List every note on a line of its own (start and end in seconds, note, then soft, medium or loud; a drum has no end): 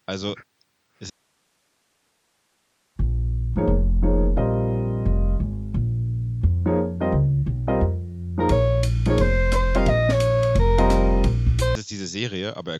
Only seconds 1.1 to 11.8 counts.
2.99 3.52 A#1 medium
3.56 3.67 G#1 medium
3.56 3.67 F3 soft
3.56 3.67 A#3 soft
3.56 3.68 D#4 soft
3.56 3.68 G#4 soft
3.56 3.68 C#5 medium
3.68 4.33 F1 medium
4.02 4.23 F3 soft
4.02 4.23 A#3 soft
4.02 4.23 D#4 soft
4.02 4.23 G#4 soft
4.02 4.23 C#5 soft
4.36 5.02 A#1 medium
4.36 5.33 G3 soft
4.36 5.33 C4 soft
4.36 5.33 F4 soft
4.36 5.33 A#4 soft
4.36 5.33 D#5 medium
5.06 5.38 F1 medium
5.40 5.72 G#1 medium
5.74 6.40 A#1 medium
6.43 7.09 F2 medium
6.66 6.77 F3 medium
6.66 6.77 A#3 soft
6.66 6.77 D#4 soft
6.66 6.77 G#4 soft
6.66 6.77 C#5 medium
7.00 7.11 G3 soft
7.00 7.11 C4 medium
7.00 7.12 F4 soft
7.00 7.11 A#4 soft
7.00 7.12 D#5 medium
7.12 7.44 C#2 medium
7.46 7.79 B1 medium
7.67 7.79 G3 medium
7.67 7.79 C4 soft
7.67 7.80 F4 soft
7.67 7.80 A#4 soft
7.67 7.80 D#5 medium
7.81 8.46 F2 medium
8.38 8.49 F3 soft
8.38 8.49 A#3 soft
8.38 8.49 D#4 soft
8.38 8.49 G#4 soft
8.38 8.49 A#4 medium
8.38 8.50 A#4 medium
8.49 9.15 A#1 medium
8.49 8.83 C#5 medium
8.49 ride soft
8.83 hi-hat pedal soft
8.83 ride medium
9.05 9.17 F3 medium
9.05 9.18 A#3 medium
9.05 9.17 D#4 medium
9.05 9.18 G#4 medium
9.05 9.18 C#5 medium
9.05 ride soft
9.09 9.23 C#5 medium
9.18 9.83 F1 medium
9.18 9.54 C5 medium
9.18 ride soft
9.52 9.78 C5 medium
9.52 cross-stick soft
9.52 hi-hat pedal soft
9.52 ride medium
9.74 9.86 G3 medium
9.74 9.86 C4 medium
9.74 9.86 F4 medium
9.74 9.86 A#4 soft
9.74 9.87 D#5 medium
9.74 9.90 F5 medium
9.74 ride soft
9.86 10.52 A#1 medium
9.86 10.14 D#5 medium
9.86 ride soft
10.09 10.57 C#5 medium
10.09 snare soft
10.20 hi-hat pedal soft
10.20 ride medium
10.43 ride soft
10.55 11.21 F1 medium
10.55 11.10 A#4 medium
10.55 ride soft
10.78 11.22 G3 medium
10.78 11.22 C4 medium
10.78 11.22 F4 medium
10.78 11.22 A#4 medium
10.78 11.22 D#5 medium
10.78 ride soft
10.90 cross-stick soft
10.90 hi-hat pedal soft
10.90 ride soft
11.24 11.75 A#1 medium
11.24 ride soft
11.47 kick medium
11.58 11.75 C5 medium
11.58 hi-hat pedal medium
11.58 ride medium